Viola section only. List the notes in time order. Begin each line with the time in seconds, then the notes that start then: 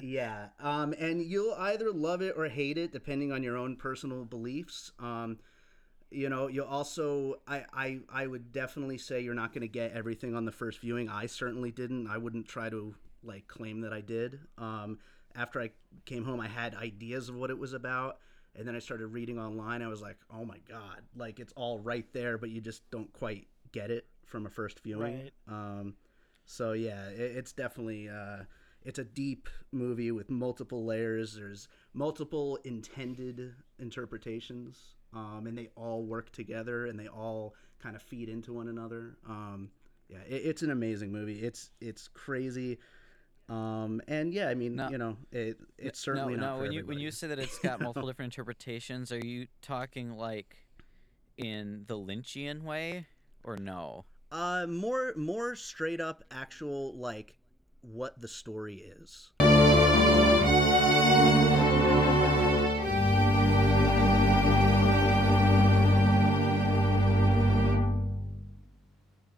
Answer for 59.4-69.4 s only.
59.43 A3 F4
59.94 G3
60.45 A3 F#4
61.01 A#3
61.59 C4 F#4
62.87 A#3 D4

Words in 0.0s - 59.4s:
yeah um, and you'll either love it or hate it depending on your own personal beliefs um, you know you'll also I, I i would definitely say you're not going to get everything on the first viewing i certainly didn't i wouldn't try to like claim that i did um, after i came home i had ideas of what it was about and then i started reading online i was like oh my god like it's all right there but you just don't quite get it from a first viewing Right. um, so yeah, it, it's definitely uh, it's a deep movie with multiple layers. There's multiple intended interpretations, um, and they all work together and they all kind of feed into one another. Um, yeah, it, it's an amazing movie. It's it's crazy. Um, and yeah, I mean, No. you know, it, it's certainly no, not no. When you when you say that it's got multiple different interpretations, are you talking like in the Lynchian way or no? uh, more more straight up actual like what the story is.